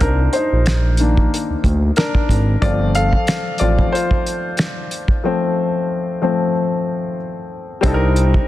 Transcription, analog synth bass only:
0.02 0.28 C2 medium
0.52 1.28 A#1 medium
1.50 1.56 D2 medium
1.64 1.91 D2 medium
2.30 2.57 G#1 medium
2.63 3.16 G1 loud
3.61 3.87 A1 medium
7.84 8.38 C2 loud

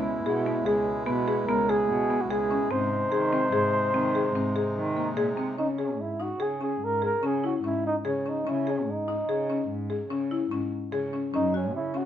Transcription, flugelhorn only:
0.00 0.67 E4 medium
0.66 1.05 G#4 medium
1.06 1.49 B4 medium
1.48 1.71 A#4 medium
1.69 2.22 G#4 medium
2.21 2.32 F#4 medium
2.30 2.73 G#4 medium
2.71 5.17 C5 loud
5.58 5.67 D#4 medium
5.80 6.02 C#4 medium
6.01 6.23 E4 medium
6.22 6.44 F#4 medium
6.42 6.62 G#4 medium
6.63 6.86 G#4 medium
6.84 7.03 A#4 medium
7.05 7.28 A#4 medium
7.26 7.45 G#4 medium
7.46 7.55 F#4 medium
7.66 7.84 E4 medium
7.87 7.95 D#4 medium
8.08 8.30 C#4 medium
8.29 8.51 D#4 medium
8.49 8.72 E4 medium
8.70 8.92 C#4 medium
8.90 9.71 D#4 medium
11.35 11.53 D#4 medium
11.56 11.74 C#4 medium
11.76 11.98 E4 medium
11.97 12.05 F#4 medium

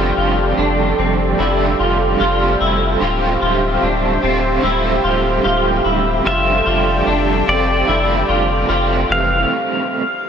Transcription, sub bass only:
0.00 0.12 F1 loud
0.17 0.53 F1 loud
0.58 0.93 F1 medium
0.98 1.34 F1 loud
1.39 1.75 F1 medium
1.79 2.15 F1 loud
2.20 2.56 F1 loud
2.60 2.96 F1 loud
3.01 3.37 D1 loud
3.41 3.77 D1 loud
3.82 4.18 D1 loud
4.23 4.59 D1 loud
4.63 4.99 D1 medium
5.04 5.39 D1 loud
5.45 5.80 D1 loud
5.85 6.20 D1 loud
6.25 6.61 F1 loud
6.66 7.02 F1 loud
7.07 7.42 F1 loud
7.48 7.83 F1 loud
7.88 8.24 F1 medium
8.29 8.64 F1 loud
8.69 9.04 F1 loud
9.09 9.45 F1 loud

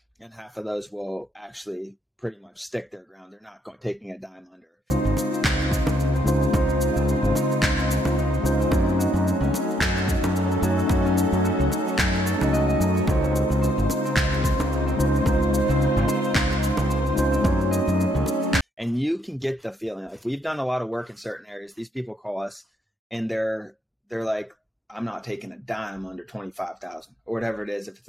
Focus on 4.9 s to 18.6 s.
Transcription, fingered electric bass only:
5.05 5.13 G#1 medium
5.44 5.79 C#2 medium
5.87 6.20 C#2 medium
6.25 6.45 C#2 medium
6.53 6.88 C#2 medium
6.96 7.13 C#2 medium
7.23 7.31 G#1 medium
7.62 7.97 C#2 medium
8.05 8.38 C#2 medium
8.44 8.63 C#2 medium
8.71 9.06 F#2 loud
9.14 9.31 F#2 medium
9.41 9.49 C#2 loud
9.81 10.15 F#2 medium
10.23 10.56 F#2 medium
10.62 10.82 F#2 medium
10.90 11.24 F#2 medium
11.32 11.50 F#2 medium
11.60 11.68 C#2 medium
11.98 12.33 F#2 medium
12.41 12.74 C#2 medium
12.80 13.00 F#2 medium
13.08 13.42 C#2 loud
13.50 13.68 C#2 medium
13.78 13.86 G#1 medium
14.16 14.51 C#2 medium
14.59 14.92 C#2 medium
14.99 15.19 C#2 medium
15.26 15.61 C#2 loud
15.69 15.86 C#2 medium
15.96 16.04 G#1 medium
16.35 16.70 C#2 medium
16.78 17.11 C#2 medium
17.18 17.37 C#2 medium
17.44 17.79 F#2 loud
17.88 18.04 F#2 medium
18.15 18.23 C#2 medium
18.53 18.61 F#2 medium

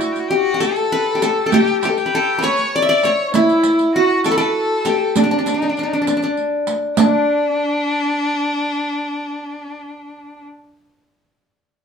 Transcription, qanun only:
0.00 0.28 D4 medium
0.00 1.01 E4 medium
0.00 0.37 F#4 loud
0.31 0.54 G4 medium
0.54 1.15 G4 medium
0.60 1.22 A4 medium
0.92 2.02 B4 loud
1.15 1.53 G4 medium
1.22 1.46 A4 medium
1.46 2.14 A4 medium
1.54 1.85 G4 loud
1.85 3.11 G4 medium
2.06 2.38 B4 medium
2.15 3.32 A4 medium
2.38 3.48 B4 medium
2.44 2.82 C#5 loud
2.76 2.89 D5 loud
2.82 3.74 E5 medium
2.89 3.11 D5 loud
3.05 4.07 C#5 medium
3.35 4.74 E4 loud
3.96 4.92 F#4 medium
4.26 4.37 A4 medium
4.31 5.41 B4 medium
4.38 5.55 A4 loud
4.86 6.11 G4 medium
5.17 5.23 D4 medium
5.24 5.31 D4 medium
5.31 5.38 D4 medium
5.39 5.46 D4 medium
5.46 5.54 D4 medium
5.54 5.62 D4 soft
5.63 5.69 D4 soft
5.70 5.79 D4 soft
5.79 5.83 D4 medium
5.83 5.93 D4 soft
5.93 6.01 D4 medium
6.02 6.08 D4 medium
6.08 6.16 D4 medium
6.17 6.23 D4 medium
6.24 6.98 D4 medium
6.99 10.46 D4 medium

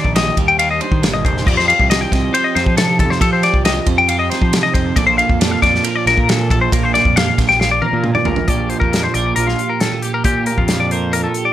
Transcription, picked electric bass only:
0.05 0.30 A#1 medium
0.38 0.79 D#2 loud
0.91 1.00 D#3 medium
1.03 1.22 G1 medium
1.25 1.44 F1 medium
1.47 1.72 F2 medium
1.80 2.05 C2 medium
2.12 2.29 C2 medium
2.56 2.64 F2 loud
2.67 3.01 F3 medium
2.99 3.16 F2 medium
3.21 3.46 F3 loud
3.54 3.79 C2 loud
3.87 4.29 F2 medium
4.42 4.59 F3 medium
4.74 4.91 F2 medium
4.96 5.22 A#1 medium
5.30 5.55 F2 medium
5.63 5.79 F2 medium
6.06 6.14 A#1 medium
6.18 6.52 A#2 medium
6.51 6.67 A#1 medium
6.73 6.98 A#1 medium
7.05 7.30 F2 loud
7.38 7.80 A#1 medium
7.93 8.10 A#2 medium
8.27 8.43 A#1 medium
8.48 8.73 A#1 medium
8.82 9.07 F2 medium
9.15 9.31 A#1 medium
9.37 9.54 A#1 medium
10.25 10.50 A#2 medium
10.58 11.26 F2 medium

